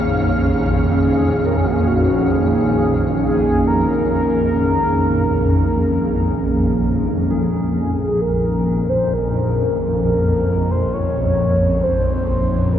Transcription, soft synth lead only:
0.95 1.48 G#4 medium
1.46 1.58 A#4 medium
1.57 1.67 G#4 medium
1.65 1.74 F#4 medium
1.73 1.88 G#4 medium
1.87 2.33 F#4 medium
2.31 3.21 G#4 medium
3.23 3.69 G#4 medium
3.67 6.39 A#4 loud
7.78 7.97 G#4 medium
7.99 8.22 G#4 medium
8.21 8.91 A#4 medium
8.89 9.15 C5 medium
9.14 10.01 A#4 loud
10.02 10.72 A#4 loud
10.71 10.95 C5 loud
10.93 11.85 C#5 loud
11.83 12.75 C5 loud
12.73 12.79 A#4 loud

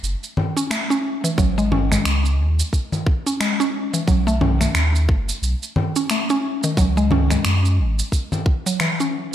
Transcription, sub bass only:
0.03 0.15 F#1 medium
1.38 1.97 G#1 loud
2.05 2.40 C#2 medium
2.38 2.62 D#2 medium
4.08 4.67 B1 loud
4.74 5.10 D#2 loud
5.09 5.32 F#1 medium
5.42 5.55 B1 medium
6.77 7.36 C#2 loud
7.45 7.80 F#2 loud
7.79 8.02 G#1 medium

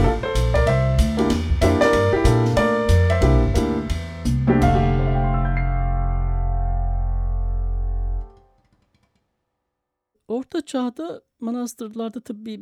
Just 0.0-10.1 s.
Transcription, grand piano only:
0.04 0.11 F4 medium
0.04 0.09 A4 medium
0.23 0.54 A4 medium
0.23 0.53 C5 medium
0.54 0.66 A#4 medium
0.54 0.65 D5 medium
0.67 1.16 C5 medium
0.67 1.15 E5 medium
1.17 1.28 A#3 medium
1.17 1.28 D4 medium
1.17 1.29 E4 medium
1.17 1.29 G4 medium
1.61 1.93 A#3 medium
1.61 1.93 D4 medium
1.61 1.93 E4 medium
1.61 1.94 G4 medium
1.61 1.69 C5 medium
1.61 1.66 E5 medium
1.81 2.12 A#4 medium
1.81 2.10 D5 loud
2.13 2.44 E4 medium
2.13 2.42 G4 medium
2.24 2.72 A#3 medium
2.24 2.73 D4 soft
2.24 2.73 F4 medium
2.24 2.74 A4 medium
2.57 3.07 A#4 medium
2.57 3.11 D5 medium
3.10 4.22 C5 medium
3.10 4.21 E5 medium
3.21 3.40 A#3 medium
3.21 3.40 D4 soft
3.21 3.41 E4 medium
3.21 3.41 G4 medium
3.54 3.74 A#3 medium
3.54 3.75 D4 soft
3.54 3.75 E4 soft
3.54 3.75 G4 medium
4.47 4.49 F2 medium
4.47 4.60 A3 medium
4.47 4.60 C4 medium
4.47 4.61 D4 medium
4.47 4.61 G4 medium
4.58 8.16 D3 medium
4.63 8.25 A3 medium
4.63 8.17 F5 medium
4.75 8.33 G4 medium
4.99 8.53 C5 soft
5.07 8.61 E5 soft
5.15 8.69 G5 soft
5.24 8.78 C6 soft
5.34 8.88 E6 soft
5.45 8.99 G6 soft
5.57 9.11 C7 soft

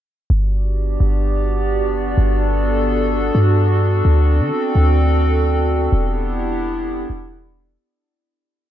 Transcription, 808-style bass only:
0.30 0.97 G1 loud
1.00 1.84 G1 loud
1.82 2.16 F#1 medium
2.18 3.31 G1 loud
3.35 4.02 G2 loud
4.05 4.42 D2 loud
4.40 4.51 D3 medium
4.75 5.89 D2 loud
5.92 7.06 E1 loud
7.10 7.77 E1 loud

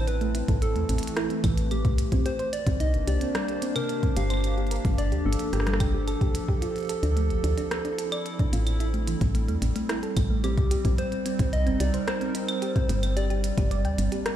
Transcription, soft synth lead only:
0.01 0.09 C5 medium
0.08 0.64 B4 loud
0.62 1.44 A4 medium
1.71 2.27 G4 medium
2.26 2.54 C5 loud
2.53 2.82 D5 medium
2.80 3.09 D#5 loud
3.07 3.77 D5 loud
3.76 4.18 A#4 loud
4.17 4.98 F5 loud
4.98 5.27 D5 loud
5.26 6.35 A4 loud
10.44 11.00 G4 loud
10.98 11.54 C5 loud
11.53 11.80 D#5 loud
11.80 12.09 D5 loud
12.07 13.18 C5 loud
13.17 14.36 D5 loud

